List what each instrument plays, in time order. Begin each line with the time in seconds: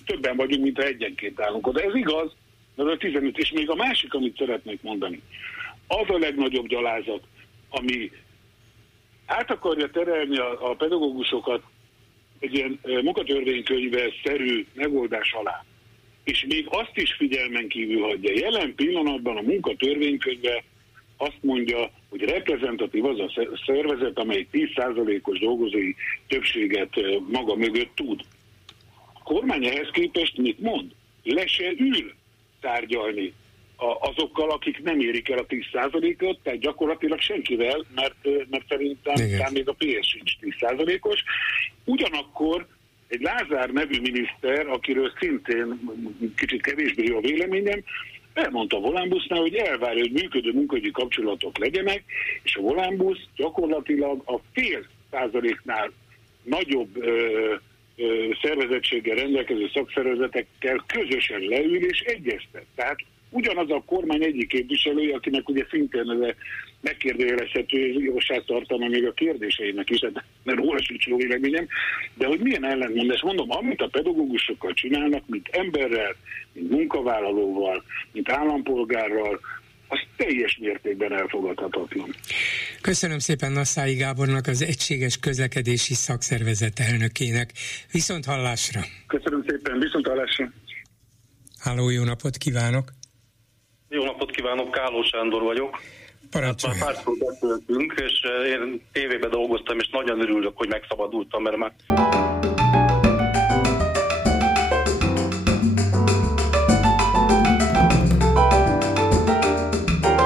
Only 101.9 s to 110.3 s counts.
Already playing: upright bass E2
101.97 grand piano B4 E5 G#5 B5, high bongo, high conga, high timbale
102.12 grand piano F#3 G#3 D4, high bongo, high conga, high timbale, claves
102.28 high bongo, high conga
102.43 high bongo, high conga, high timbale, low timbale
102.58 upright bass B1, grand piano A5, high conga, high timbale, claves
102.73 grand piano F#3 G#3 D4 G#5, high bongo, high conga
102.88 grand piano B4, high bongo, high conga, high timbale
103.03 upright bass A1, grand piano D5, high bongo, low bongo, high conga, high timbale, low timbale, claves
103.19 grand piano F#5, high bongo, high conga
103.34 grand piano G5, high bongo, high conga, maracas
103.49 grand piano C3 G3 B3 F#5, high bongo, high conga, maracas
103.64 grand piano E5, high bongo, high conga, high timbale, low timbale, claves, maracas
103.79 upright bass E2, grand piano D#5, maracas
103.95 grand piano D5, high bongo, high conga, high timbale, maracas
104.10 grand piano E5, high bongo, high conga, high timbale, claves, maracas
104.25 upright bass D2, grand piano F#5, high bongo, low bongo, high conga, low timbale, maracas
104.40 grand piano G5, high bongo, high conga, high timbale, maracas
104.55 grand piano F#5, high bongo, high conga, high timbale, claves, maracas
104.71 grand piano C5, high bongo, high conga, maracas
104.86 high bongo, high conga, high timbale, low timbale, maracas
105.01 upright bass F#2, grand piano E3 F#3 C4, high conga, high timbale, claves, maracas
105.17 high bongo, high conga, maracas
105.31 high bongo, high conga, high timbale, maracas
105.47 upright bass G2, high bongo, low bongo, high conga, high timbale, low timbale, claves, maracas
105.62 high bongo, high conga, maracas
105.77 high bongo, high conga, maracas
105.92 grand piano F#3 A3 B3, high bongo, high conga, maracas
106.07 high bongo, high conga, high timbale, low timbale, claves, maracas
106.23 upright bass D2, maracas
106.38 high bongo, high conga, high timbale, maracas
106.53 grand piano D5, high bongo, high conga, high timbale, claves, maracas
106.68 upright bass G1, grand piano F#5, high bongo, low bongo, high conga, low timbale, maracas
106.83 grand piano A5, high bongo, high conga, high timbale, maracas
106.99 grand piano B5, high bongo, high conga, high timbale, claves, maracas
107.14 grand piano F#3 A3 B3 A5, high bongo, high conga, maracas
107.29 grand piano G5, high bongo, high conga, high timbale, low timbale, maracas
107.40 high conga
107.44 upright bass D2, grand piano F#5, high timbale, claves, maracas
107.50 high conga
107.60 grand piano E5, high bongo, maracas
107.70 low conga
107.75 upright bass D2, grand piano F#3 A3 B3 G5, high bongo, high timbale, maracas
107.80 low conga
107.90 upright bass C2, high bongo, low bongo, low conga, high timbale, low timbale, claves, maracas
108.01 low conga
108.05 high bongo, maracas
108.11 low conga
108.21 grand piano A4 A5, high bongo, high conga, maracas
108.36 grand piano B4 E5 G5 B5, high bongo, high conga, maracas
108.51 grand piano G4 D5 E5 G5, high bongo, high conga, high timbale, low timbale, claves, maracas
108.66 upright bass G2, grand piano E3 B3 D4, maracas
108.82 high bongo, high conga, high timbale, maracas
108.96 grand piano A4 A5, high bongo, high conga, high timbale, claves, maracas
109.12 upright bass E2, high bongo, low bongo, high conga, low timbale, maracas
109.27 grand piano A#4 E5 G5 A#5, high bongo, high conga, high timbale, maracas
109.42 grand piano G3 A#3 D4, high bongo, high conga, high timbale, claves, maracas
109.57 high bongo, high conga, maracas
109.73 high bongo, high conga, high timbale, low timbale, maracas
109.88 upright bass D#2, high conga, low conga, high timbale, claves, maracas
110.03 grand piano G3 C#4 F4 A#4 F5 G5 A#5, high bongo, high conga, maracas
110.18 grand piano C5 C6, high conga, high timbale, maracas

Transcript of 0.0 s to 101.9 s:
többen vagyunk, mint ha egyenként állunk oda. Ez igaz, de a 15, és még a másik, amit szeretnék mondani, az a legnagyobb gyalázat, ami át akarja terelni a, a pedagógusokat egy ilyen munkatörvénykönyve szerű megoldás alá és még azt is figyelmen kívül hagyja. Jelen pillanatban a munkatörvénykönyve azt mondja, hogy reprezentatív az a sze- szervezet, amely 10%-os dolgozói többséget maga mögött tud. A kormány ehhez képest mit mond? Le se ül tárgyalni azokkal, akik nem érik el a 10%-ot, tehát gyakorlatilag senkivel, mert, mert szerintem Igen. még a PS sincs 10%-os. Ugyanakkor egy Lázár nevű miniszter, akiről szintén kicsit kevésbé jó a véleményem, elmondta a Volánbusznál, hogy elvárja, hogy működő munkahogyi kapcsolatok legyenek, és a Volánbusz gyakorlatilag a fél százaléknál nagyobb ö, ö, szervezettséggel rendelkező szakszervezetekkel közösen leül és egyeztet. Tehát ugyanaz a kormány egyik képviselője, akinek ugye szintén ez a megkérdőjelezhető jóság tartalma még a kérdéseinek is, de mert róla sincs jó véleményem, de hogy milyen ellentmondás, mondom, amit a pedagógusokkal csinálnak, mint emberrel, mint munkavállalóval, mint állampolgárral, az teljes mértékben elfogadhatatlan. Köszönöm szépen Nasszái Gábornak, az Egységes Közlekedési Szakszervezet elnökének. Viszont hallásra. Köszönöm szépen, viszont hallásra. Háló, jó napot kívánok. Jó napot kívánok, Káló Sándor vagyok. Már Parancsoljon. párszor beszéltünk, és eh, én tévében dolgoztam, és nagyon örülök, hogy megszabadultam, mert már